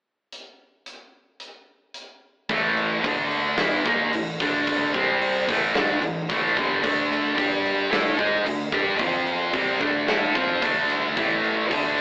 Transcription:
0.32 closed hi-hat
0.86 closed hi-hat
1.40 closed hi-hat
1.94 closed hi-hat
2.49 A1 A2 E3 A3, kick, crash
2.77 crash
3.04 D2 D3 A3 D4, kick, crash
3.31 crash
3.58 E2 E3 B3 E4, snare, crash
3.85 D#2 D#3 A#3 D#4, kick, crash
4.13 A1 A2 E3, crash
4.40 D2 D3 A3 D4, kick, crash
4.67 kick, crash
4.94 C2 C3 G3 C4, kick, crash
5.22 crash
5.48 A1 A2 E3 A3, kick, crash
5.75 D2 D3 A3 D4, snare, crash
6.02 A1 A2 E3, crash
6.29 A1 A2 E3 A3, kick, crash
6.56 G1 G2 D3 G3, kick, crash
6.82 D2 D3 A3 D4, kick, crash
7.12 crash
7.36 G2 G3 D4 G4, kick, crash
7.65 crash
7.91 A2 A3 E4 A4, snare, crash
8.18 G#2 G#3 D#4 G#4, kick, crash
8.45 D2 D3 A3, crash
8.72 G2 G3 D4 G4, kick, snare, crash
8.99 F2 F3 C4 F4, kick, crash
9.27 crash
9.53 C2 C3 G3 C4, kick, crash
9.80 D2 D3 A3 D4, kick, crash
10.08 A2 A3 E4 A4, snare, crash
10.34 F2 F3 C4 F4, kick, crash
10.62 D2 D3 A3 D4, kick, crash
10.90 snare, crash
11.17 A1 A2 E3 A3, kick, crash
11.44 crash
11.71 D2 D3 A3 D4, kick, crash

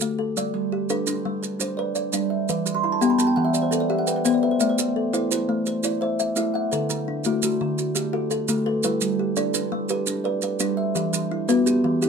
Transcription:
Already playing: A4
0.01 A3, maracas
0.19 A4
0.37 G3 D5, maracas
0.54 G3
0.72 G4
0.89 D4 A4 B4, maracas
1.07 D4, maracas
1.25 G3
1.43 B4, maracas
1.59 D4 C5, maracas
1.77 B4 D5
1.95 D5, maracas
2.12 G3 D4 D5, maracas
2.30 E5
2.49 E3 B4, maracas
2.66 E3, maracas
2.75 C6
2.83 E4 B5
2.92 A5
3.01 B3 G4 G5, maracas
3.10 B5
3.18 B3 A5, maracas
3.27 G5
3.36 E3 F#5
3.45 E5
3.53 D5, maracas
3.62 C5
3.71 B3 A4 B4, maracas
3.80 D5
3.90 G4 E5
3.99 F#5
4.07 B4 G5, maracas
4.16 B4
4.25 E3 B3 C5, maracas
4.34 D5
4.43 B4 E5
4.51 C5
4.59 A3 D5 E5, maracas
4.69 C5
4.79 A3, maracas
4.96 A4
5.13 E4 B4 C5, maracas
5.31 E4 C5, maracas
5.49 A3
5.66 C5, maracas
5.83 E4 D5, maracas
6.01 C5 E5
6.19 E5, maracas
6.36 A3 E4 E5, maracas
6.54 E5 F#5
6.72 D3 A4 B4, maracas
6.90 D3, maracas
7.08 D4
7.24 A3 E4 F#4, maracas
7.42 A3 F#4, maracas
7.61 D3
7.78 F#4, maracas
7.95 A3 G4, maracas
8.13 F#4 A4
8.31 A4, maracas
8.48 D3 A3 A4, maracas
8.66 A4 B4
8.83 G3 E4 B4, maracas
9.01 G3, maracas
9.19 G4
9.36 D4 A4 D5, maracas
9.54 D4 B4, maracas
9.72 G3
9.89 G4 B4, maracas
10.06 D4, maracas
10.24 B4 D5
10.42 B4, maracas
10.60 G3 D4 B4, maracas
10.77 E5
10.95 E3 G4, maracas
11.13 E3, maracas
11.31 E4
11.48 B3 F#4 B4, maracas
11.66 B3 G4, maracas
11.84 E3
12.02 E4 G4, maracas

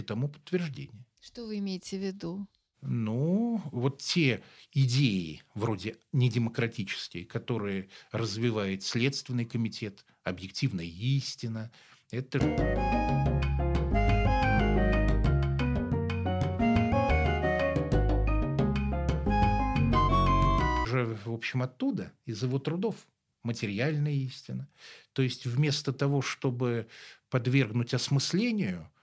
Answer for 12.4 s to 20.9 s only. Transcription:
Already playing: D#2 A#3 F5
12.41 A#3 A#4, high conga, high timbale
12.58 G#1 F#3 F#4 D#5, high conga, high timbale
12.75 C4 G#5, high conga, low timbale
12.92 D#4 D#5, high conga, low timbale, claves
13.08 C#2, high conga, low timbale
13.26 F3 F4, high conga, low timbale
13.42 high conga, high timbale, claves
13.58 F3 F4 F5, high conga
13.75 high conga, high timbale
13.91 G#1 G#3 G#4 F5 G#5, high conga
14.08 high conga, low conga, high timbale, claves
14.25 C4 C5 G#5 C6, high conga, low conga
14.42 G#1 C4 G5, high conga, high timbale, claves
14.57 G#3 F#4 F5 F#5 F#6, high conga, high timbale
14.75 F#3 F#4 D#5 F#5, high conga
14.92 D#4 D#5 D#6, high conga, high timbale, claves
15.08 high conga
15.24 C#2 F4 F5 F6, high conga, high timbale
15.42 high conga, high timbale
15.59 B3 B4 B5, high conga, high timbale, claves
15.75 F#2, high conga, low timbale
15.92 A#3 A#4 A#5, high conga
16.08 high conga, high timbale, claves
16.25 F#3 F#4 F#5, high conga
16.41 high conga, high timbale
16.58 A#2 G#3 A#3 A#4 F5 A#5, high conga
16.76 high conga, low conga, high timbale, claves
16.92 C4 C#4 C#5 G#5 C#6, high conga, low conga
17.08 D#2 A#3 F#5, high conga, high timbale, low timbale, claves
17.25 G#3 F#4 F5 F#5 F#6, high conga, high timbale
17.42 F#3 F#4 D#5 F#5, high conga
17.59 C#4 C#5 C#6, high conga, high timbale, claves
17.76 high conga, high timbale
17.92 G#1 F#4 F#5 F#6, high conga, high timbale
18.09 high conga, high timbale
18.26 D#4 D#5 D#6, high conga, claves
18.42 C#2, high conga, low timbale
18.59 G#3 G#4 G#5, high conga, low timbale
18.75 high conga, high timbale, claves
18.92 F3 F4 F5, high conga
19.09 high conga, high timbale
19.25 G#1 G#3 C4 G#4 G#5, high conga
19.42 high conga, low conga, high timbale, claves
19.59 C4 C5 C6, high conga
19.75 F#1, high conga, high timbale, claves
19.92 D#4 F#4 F#5 C6 F#6, high conga, high timbale
20.08 F#3 E4 F#4 F#5 C#6, high conga
20.25 C#4 E4 C#5 C6, high conga, high timbale, claves
20.42 high conga
20.58 B1 D#4 F#4 F#5 B5 F#6, high conga, high timbale
20.75 high conga, high timbale

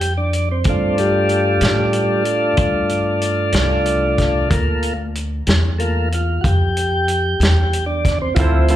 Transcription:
Already playing: F2 G4
0.01 closed hi-hat
0.18 D4
0.33 closed hi-hat
0.52 C4
0.64 G2 A3, kick, closed hi-hat
0.69 D4 F4
0.98 G3, closed hi-hat
1.29 closed hi-hat
1.61 A2, snare, closed hi-hat
1.93 closed hi-hat
2.25 closed hi-hat
2.57 G2, kick, closed hi-hat
2.89 closed hi-hat
3.21 closed hi-hat
3.52 C2, snare, closed hi-hat
3.86 closed hi-hat
4.18 kick, snare, closed hi-hat
4.49 D2 A3 A#3 F4, kick, closed hi-hat
4.83 closed hi-hat
5.15 closed hi-hat
5.47 E2, snare, closed hi-hat
5.78 A3 A#3 F4, closed hi-hat
6.12 F4, closed hi-hat
6.41 F2 F#4, kick, closed hi-hat
6.46 G4
6.77 closed hi-hat
7.08 closed hi-hat
7.40 E2, snare, closed hi-hat
7.73 closed hi-hat
7.86 D4
8.05 kick, snare, closed hi-hat
8.22 C4
8.35 D2 F3 C4 E4 F4, kick, closed hi-hat
8.39 A4 C5
8.68 A3 E4 F4 A4 C5, closed hi-hat

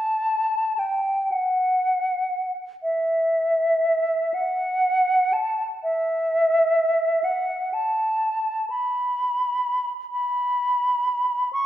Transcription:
Already playing: A5
0.79 G5
1.31 F#5
2.83 E5
4.34 F#5
5.33 A5
5.83 E5
7.24 F#5
7.73 A5
8.70 B5
10.12 B5
11.53 C#6

